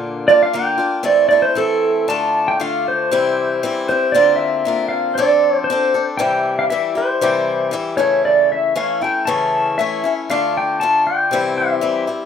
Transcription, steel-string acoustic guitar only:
\new Staff \with { instrumentName = "Steel-string acoustic guitar" } { \time 4/4 \key d \minor \tempo 4 = 117 <bes, d bes d' f'>8 <bes d' f'>8 <d bes d' f'>8 <bes d' f'>8 <a, e a c' e'>8 <a c' e'>8 <e a c' e'>4 | <d a d' f'>4 <d a d' f'>4 <c e g c' e'>4 <e g c' e'>8 <g c' e'>8 | <d bes c' f'>4 <d bes c' f'>4 <f c' d' a'>4 <f c' d' a'>8 <c' d' a'>8 | <c e g e' g'>4 <e g e' g'>8 <g e' g'>8 <c e g e' g'>4 <e g e' g'>8 <cis e a cis' e'>8~ |
<cis e a cis' e'>4 <e a cis' e'>8 <a cis' e'>8 <cis e a cis' e'>4 <e a cis' e'>8 <a cis' e'>8 | <d a d' f'>4 <d a d' f'>4 <c e g c' e'>4 <e g c' e'>8 <g c' e'>8 | }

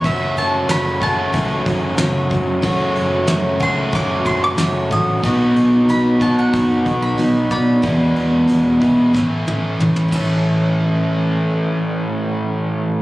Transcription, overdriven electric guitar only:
\new Staff \with { instrumentName = "Overdriven electric guitar" } { \clef bass \time 4/4 \key a \major \tempo 4 = 92 <fis, cis fis a cis' fis'>4. <fis, cis fis a cis' fis'>2~ <fis, cis fis a cis' fis'>8 | <fis, cis fis a cis' fis'>4. <fis, cis fis a cis' fis'>2~ <fis, cis fis a cis' fis'>8 | <b, fis b dis' fis'>4. <b, fis b dis' fis'>2~ <b, fis b dis' fis'>8 | <e, b, e gis b e'>4. <e, b, e gis b e'>8 <a, e a cis' e'>4. <a, e a cis' a'>8~ |
<a, e a cis' a'>1 | }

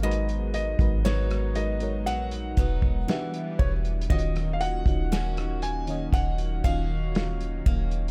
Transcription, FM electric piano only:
\new Staff \with { instrumentName = "FM electric piano" } { \time 4/4 \key ees \minor \tempo 4 = 59 <aes ees' ges' bes' ces''>8. <aes ees' ges' bes' ces''>8. <aes ees' ges' bes' ces''>16 <aes ees' ges' bes' des''>4~ <aes ees' ges' bes' des''>16 <e d' ges' g' e''>4 | <ees des' f' ges' ees''>8. <ees des' ees' ges' ges''>4 <ees des' ees' ges' ees''>8. <ees des' f' ges' ees''>4~ <ees des' f' ges' ees''>16 r16 | }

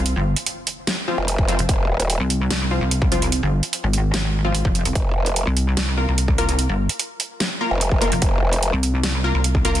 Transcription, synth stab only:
\new Staff \with { instrumentName = "Synth stab" } { \time 4/4 \key f \minor \tempo 4 = 147 r2 r8 <f c' f'>8 r8 <f c' f'>16 r16 | r2 r8 <f c' f'>8 r8 <f c' f'>16 r16 | r2 r8. <f c' f'>4~ <f c' f'>16 | r2 r8 <bes f' bes'>8 r8 <bes f' bes'>16 r16 |
r2 r8 <bes f' bes'>8 r8 <bes f' bes'>16 r16 | r2 r8 <bes f' bes'>8 r8 <bes f' bes'>16 r16 | }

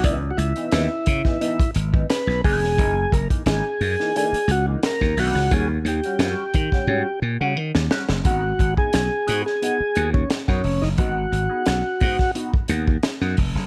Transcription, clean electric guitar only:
\new Staff \with { instrumentName = "Clean electric guitar" } { \time 4/4 \key cis \mixolydian \tempo 4 = 88 <e b dis'>16 r8 <e b dis'>16 <e b dis'>16 r8 <e b dis'>16 <e b dis'>16 r8 <e b dis'>16 r8 <e b dis'>16 r16 | <e ais dis'>16 r8 <e ais dis'>16 <e ais dis'>16 r8 <e ais dis'>16 <e ais dis'>16 r8 <e ais dis'>16 r8 <e ais dis'>16 r16 | <g cis' fis'>16 r8 <g cis' fis'>16 <g cis' fis'>16 r8 <g cis' fis'>16 <g cis' fis'>16 r8 <g cis' fis'>16 r8 <g cis' fis'>16 r16 | <b dis' fis'>16 r8 <b dis' gis'>16 r8 <b dis' fis'>16 r16 <b dis' fis'>16 r16 <b dis' fis'>16 r8 <b dis' fis'>16 r8 |
<b dis' fis'>16 r8 <b dis' gis'>16 r8 <b dis' fis'>16 r16 <b dis' fis'>16 r16 <b dis' fis'>16 r8 <b dis' fis'>16 r8 | }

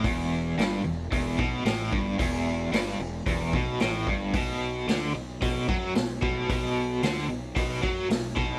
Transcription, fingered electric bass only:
\new Staff \with { instrumentName = "Fingered electric bass" } { \clef bass \time 4/4 \key b \dorian \tempo 4 = 112 e,,4 g,,8 e,,8 e,,8 b,,8 a,,8 g,,8 | e,,4 g,,8 e,,8 e,,8 b,,8 a,,8 g,,8 | b,,4 d,8 b,,8 b,,8 fis,8 b,,8 b,,8 | b,,4 d,8 b,,8 b,,8 fis,8 b,,8 b,,8 | }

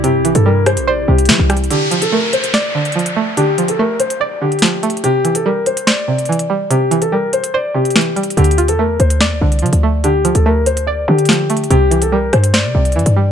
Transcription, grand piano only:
\new Staff \with { instrumentName = "Grand piano" } { \time 4/4 \key d \minor \tempo 4 = 144 g'8. a'16 bes'8 c''8 d''8 g'4. | g'8. a'16 bes'8 c''8 d''8 d''4. | g'8. a'16 bes'8 c''8 d''8 g'4. | g'8. a'16 bes'8 c''8 d''8 d''4. |
g'8. a'16 bes'8 c''8 d''8 g'4. | g'8. a'16 bes'8 c''8 d''8 d''4. | g'8. a'16 bes'8 c''8 d''8 g'4. | g'8. a'16 bes'8 c''8 d''8 d''4. | }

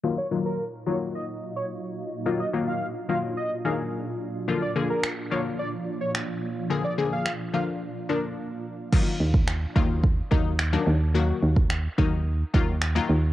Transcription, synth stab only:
\new Staff \with { instrumentName = "Synth stab" } { \clef bass \time 4/4 \key ees \minor \tempo 4 = 108 <ees ges bes f'>16 r16 <ees ges bes f'>8 r8 <ees ges bes f'>4 r4. | <ees ges bes f'>16 r16 <ees ges bes f'>8 r8 <ees ges bes f'>8 r8 <ees ges bes aes'>8. r8. | <d f bes f'>16 r16 <d f bes aes'>8 r8 <d f bes f'>4 r4. | <d f bes aes'>16 r16 <d f bes aes'>8 r8 <d f bes f'>8 r8 <d f bes d'>8. r8. |
<ees ges bes f'>8. r8. <ees ges bes f'>8 r8 <ees ges bes ees'>8 r16 <ees ges bes d'>8 r16 | <ees ges bes ges'>8. r8. <ees ges bes ees'>8 r8 <ees ges bes f'>8 r16 <ees ges bes f'>8 r16 | }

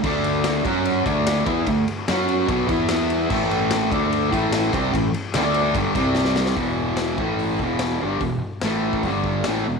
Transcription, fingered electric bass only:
\new Staff \with { instrumentName = "Fingered electric bass" } { \clef bass \time 4/4 \key d \lydian \tempo 4 = 147 d,4. fis,4 d,4 e,8 | d,8 r8 fis,4 b,,8 e,4. | a,,4. d,4 a,,4 c,8 | a,,8 r8 d,4 g,,8 c,4. |
e,,4. a,,4 e,,4 g,,8 | e,,8 r8 a,,4 g,,4 a,,8 e,,8 | }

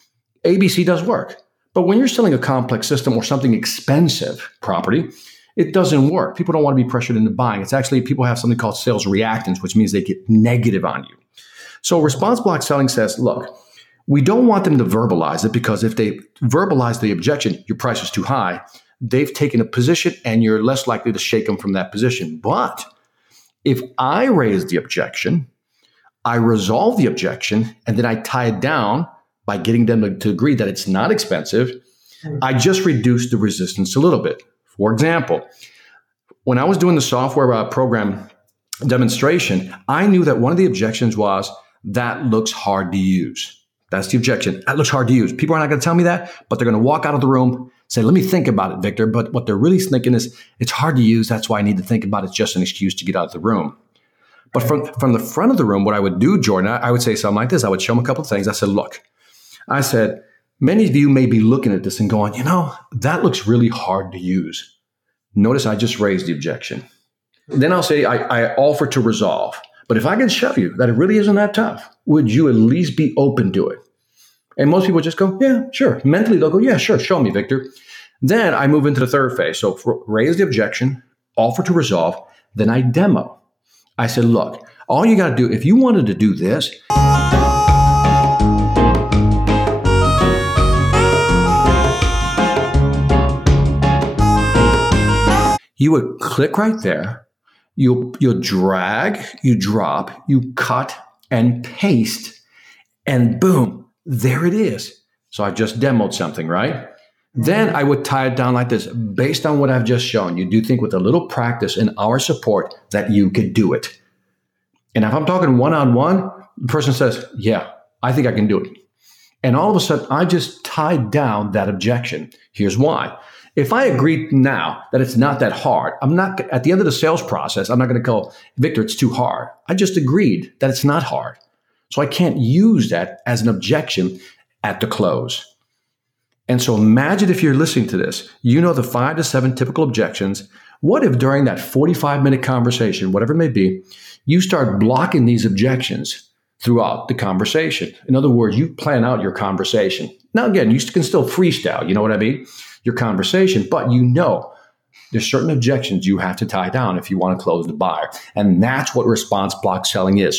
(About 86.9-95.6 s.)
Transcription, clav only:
\new Staff \with { instrumentName = "Clav" } { \clef bass \time 4/4 \key des \major \tempo 4 = 83 des8 c16 r16 des8 r8 aes,8 bes,16 r16 aes,8 r8 | ges,8 f,16 r16 ges,8 r8 f,8 c16 r4 r16 | des8 c16 r16 des8 r8 aes,8 bes,16 r16 aes,8 r8 | }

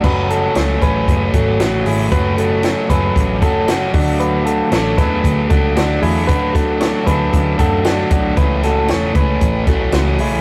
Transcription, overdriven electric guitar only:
\new Staff \with { instrumentName = "Overdriven electric guitar" } { \time 4/4 \key fis \minor \tempo 4 = 115 <fis, cis fis a cis'>4 <cis fis a cis'>8 <fis a cis'>4 <fis a cis'>8 <cis fis a cis'>4 | <fis, cis fis a cis'>4 <cis fis a cis'>8 <fis a cis'>4 <fis a cis'>8 <cis fis a cis'>8 <d fis a d'>8~ | <d fis a d'>4 <d fis a d'>8 <fis a d'>4 <fis a d'>8 <d fis a d'>4 | <d fis a d'>4 <d fis a d'>8 <fis a d'>4 <fis a d'>8 <d fis a d'>4 |
<cis e a cis'>4 <cis e a cis'>8 <e a cis'>4 <e a cis'>8 <cis e a cis'>4 | }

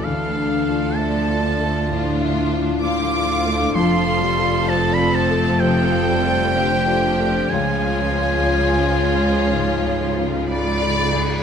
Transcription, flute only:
\new Staff \with { instrumentName = "Flute" } { \time 4/4 \key cis \phrygian \tempo 4 = 64 a'4 d''4. r8 f''4 | f''4 c''16 d''16 c''8 c''2 | cis''2. b''4 | }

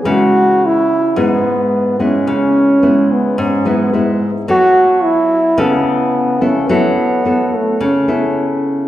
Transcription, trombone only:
\new Staff \with { instrumentName = "Trombone" } { \time 4/4 \key cis \phrygian \tempo 4 = 108 fis'4 e'4 b4. cis'8 | cis'4. b8 cis'8 b4 r8 | fis'4 e'4 b4. cis'8 | b4. a8 cis'8 cis'4 r8 | }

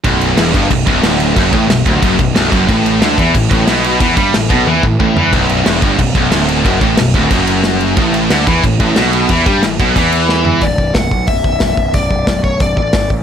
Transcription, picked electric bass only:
\new Staff \with { instrumentName = "Picked electric bass" } { \clef bass \time 4/4 \key b \minor \tempo 4 = 181 b,,,4 e,,8 g,,8 b,,,8 b,,,8 d,,4 | fis,,8 a,,8 b,,,8 d,,8 fis,,8 b,,,8 b,,,8 fis,,8 | a,,4 d,8 e,8 a,,8 a,,8 b,,4 | e,8 g,8 a,,8 b,,8 e,8 a,,8 a,,8 e,8 |
b,,,4 e,,8 g,,8 b,,,8 b,,,8 d,,4 | fis,,8 a,,8 b,,,8 d,,8 fis,,2 | a,,4 d,8 e,8 a,,8 a,,8 b,,4 | e,8 g,8 a,,8 b,,8 e,2 |
b,,,8 b,,,8 b,,,8 b,,8 b,,,8 b,,,8 b,,,8 b,,,8 | b,,,8 b,,,8 b,,,4 b,,,8 a,,8 gis,,8 a,,8 | }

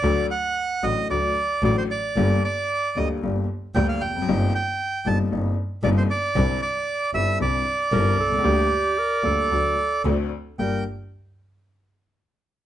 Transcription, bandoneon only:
\new Staff \with { instrumentName = "Bandoneon" } { \time 4/4 \key g \minor \tempo 4 = 114 d''8 fis''4 ees''8 d''4 d''16 c''16 d''8~ | d''8 d''4 ees''8 r4 g''16 f''16 g''8~ | g''8 g''4 a''8 r4 d''16 c''16 d''8~ | d''8 d''4 e''8 d''2~ |
d''2. r4 | g''8 r2. r8 | }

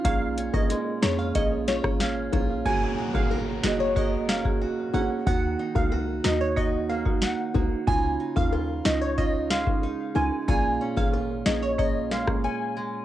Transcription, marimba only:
\new Staff \with { instrumentName = "Marimba" } { \time 4/4 \key ges \lydian \tempo 4 = 92 <bes des' aes'>8. <bes des' aes'>8. <bes des' aes'>8 <bes des' aes'>16 r8 <bes des' aes'>16 r8 <bes des' aes'>16 r16 | <bes ges' aes'>8. <bes ges' aes'>8. <bes ges' aes'>8 <bes ges' aes'>16 r8 <bes ges' aes'>16 r8 <bes ges' aes'>16 r16 | <bes ees' ges'>8. <bes ees' ges'>8. <bes ees' ges'>8 <bes ees' ges'>16 r8 <bes ees' ges'>16 r8 <bes ees' ges'>16 r16 | <des' ees' f'>8. <des' ees' f'>8. <des' ees' f'>8 <des' ees' f'>16 r8 <des' ees' f'>16 r8 <des' ees' f'>16 r16 |
<bes des' aes'>8. <bes des' aes'>8. <bes des' aes'>8 <bes des' aes'>16 r8 <bes des' aes'>16 r4 | }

